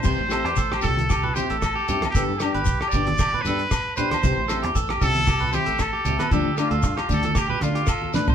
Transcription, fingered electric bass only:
X:1
M:4/4
L:1/16
Q:"Swing 16ths" 1/4=115
K:C
V:1 name="Fingered electric bass" clef=bass
C,, A,,,2 E,, A,,,2 C,,4- C,, A,,,3 G,, z | G,,, G,,2 G,,, B,,, z G,,,4 G,,2 z4 | C,, A,,,2 E,, A,,,2 C,,4- C,, A,,,3 _D,, z | D,, D,2 D,, G,, z D,,4 D,2 z4 |]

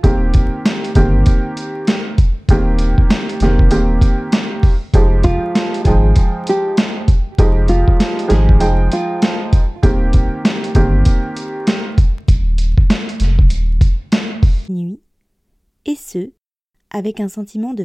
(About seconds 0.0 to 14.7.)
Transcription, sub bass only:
X:1
M:4/4
L:1/16
Q:"Swing 16ths" 1/4=98
K:Ebmix
V:1 name="Sub bass" clef=bass
E,,,3 z3 G,,,2 z8 | E,,,3 z3 F,,,2 E,,,2 z6 | F,,,3 z3 A,,,2 z8 | F,,,3 z3 A,,,2 F,,,2 z6 |
E,,,3 z3 G,,,2 z8 | E,,,3 z3 F,,,2 E,,,2 z6 |]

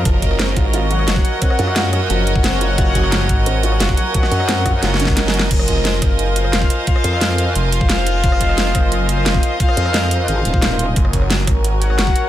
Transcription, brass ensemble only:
X:1
M:4/4
L:1/16
Q:1/4=176
K:Fphr
V:1 name="Brass ensemble"
z8 z2 [Gdg]6 | [Gdg]6- [Gdg] [Gdg]8- [Gdg]- | [Gdg]8- [Gdg]2 [Gdg]6 | [Gdg]6- [Gdg] [Gdg]6- [Gdg] [Gdg] z |
z8 z2 [Fcf]6 | [Fcf]6- [Fcf] [Fcf]8- [Fcf]- | [Fcf]8- [Fcf]2 [Fcf]6 | [Fcf]6- [Fcf] [Fcf]8- [Fcf] |
z8 z2 [Gdg]6 |]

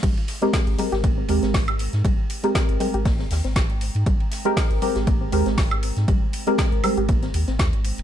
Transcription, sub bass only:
X:1
M:4/4
L:1/16
Q:"Swing 16ths" 1/4=119
K:Ab
V:1 name="Sub bass" clef=bass
A,,, z4 A,,, z A,,,3 E,, A,,,4 A,, | A,,, z4 A,,, z A,,,3 E,, A,,,4 A,, | A,,, z4 A,,, z A,,,3 E,, A,,,4 A,, | A,,, z4 A,,, z A,,,3 E,, A,,, E,, A,,,2 E,,, |]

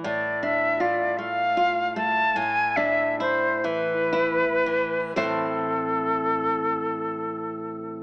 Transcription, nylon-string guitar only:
X:1
M:6/8
L:1/8
Q:3/8=44
K:Am
V:1 name="Nylon-string guitar"
A,, D F A, F A, | A,, D E E, E E, | [A,,E,CEAc]6 |]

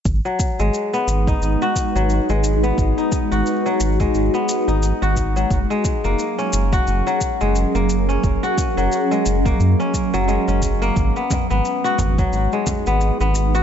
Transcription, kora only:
X:1
M:4/4
L:1/16
Q:"Swing 16ths" 1/4=88
K:G#m
V:1 name="Kora"
z F, z G, z B, z D2 F2 F, z G, z B, | z D2 F2 F, z G, z B, z D2 F2 F, | z G, z A, z C2 F2 F, z G, z A, z C- | C F2 F, z G, z A, z C z F, G, C z A, |
z B, z B, z F2 F, z G, z B, z B, z F |]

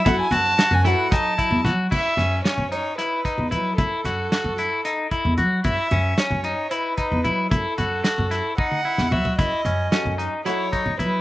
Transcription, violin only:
X:1
M:7/8
L:1/16
Q:1/4=112
K:F#dor
V:1 name="Violin"
f g a3 g f2 a4 z2 | e4 c2 c2 B4 B2 | A12 z2 | e4 c4 B6 |
A8 f4 e2 | d6 z2 c4 B2 |]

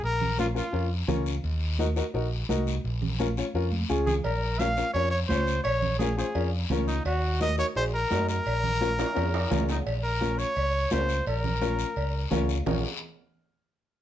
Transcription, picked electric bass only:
X:1
M:4/4
L:1/8
Q:1/4=171
K:Bbm
V:1 name="Picked electric bass" clef=bass
B,,,4 F,,2 D,,2 | E,,4 B,,,2 C,,2 | B,,,4 F,,2 D,,2 | B,,,4 F,,2 D,,2 |
B,,,4 F,,2 D,,2 | E,,4 B,,,2 G,,2 | B,,,4 F,,2 D,,2 | B,,,4 D,,2 D,,2 |
B,,,4 D,,2 D,,2 | B,,, z6 z |]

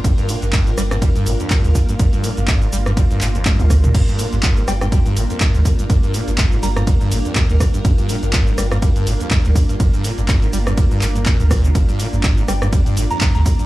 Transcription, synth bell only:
X:1
M:4/4
L:1/16
Q:"Swing 16ths" 1/4=123
K:Gm
V:1 name="Synth bell"
z16 | z16 | z6 g g g z6 z | z6 b b z8 |
z16 | z16 | z6 g z4 b b b b z |]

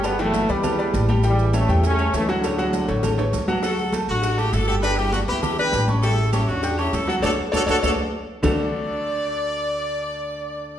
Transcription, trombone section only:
X:1
M:4/4
L:1/8
Q:1/4=200
K:D
V:1 name="Trombone section" clef=bass
[G,B,] [F,A,]2 [E,G,]4 z | [E,G,]2 [E,A,]2 [A,C]2 [E,A,] [A,,D,]- | [A,,D,]6 z2 | z8 |
z8 | z8 | z8 | z8 |
z8 |]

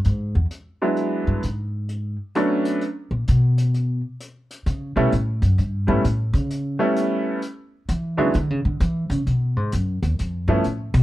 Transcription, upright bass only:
X:1
M:4/4
L:1/8
Q:"Swing" 1/4=130
K:Emix
V:1 name="Upright bass" clef=bass
G,, E,, z3 =G,, ^G,,2- | G,, z4 ^A,, B,,2- | B,, z3 C, B,, A,, F,, | =G,, ^G,, A,, C,2 z3 |
z2 E, C, (3D, C, D, E, C, | B,, G,, F,, ^D,, ^E,, =G,, A,, B,, |]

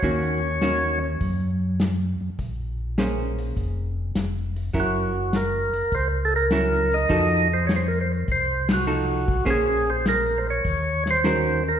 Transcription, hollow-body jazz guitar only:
X:1
M:4/4
L:1/8
Q:"Swing" 1/4=102
K:Bbm
V:1 name="Hollow-body jazz guitar"
[E,B,DG] z [E,B,DG] z4 z | z2 [B,DAc]3 z3 | [G,D_FB] z4 z [G,DFB] z | [F,EG=A] z4 z [F,EGA] z |
[B,DAc] z4 z [E,DGB] z |]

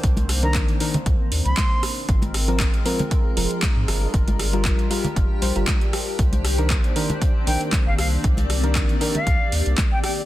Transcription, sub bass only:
X:1
M:4/4
L:1/16
Q:"Swing 16ths" 1/4=117
K:Cm
V:1 name="Sub bass" clef=bass
C,,4- C,, z3 C,, z E,, C,, z4 | A,,,4- A,,, z4 z F,,, z2 A,, G,,, z | G,,,4- G,,, z3 G,,, z B,,, G,,, z4 | C,,4- C,, z4 z B,,, z2 G,,, C,, z |
C,,4- C,, z3 C,, z E,, C,, z4 |]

